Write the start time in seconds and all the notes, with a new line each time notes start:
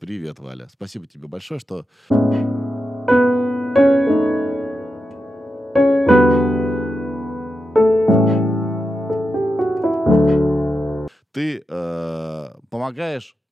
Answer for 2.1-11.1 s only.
Already playing: A2 G#3
2.10 B3 C#4
3.08 B3 B4
3.76 C#4 C#5
4.07 A3 C#4 D#4
5.75 C#4 C#5
6.06 E2 D3 G3 B3 B4
6.12 F#4
7.76 A3 A4
8.08 A2 E3 G3 C#4
9.10 A4
9.34 G4
9.59 F#4
9.84 E4
10.06 D2 D3 F#3
10.11 A3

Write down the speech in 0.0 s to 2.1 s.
Привет, Валя. Спасибо тебе большое, что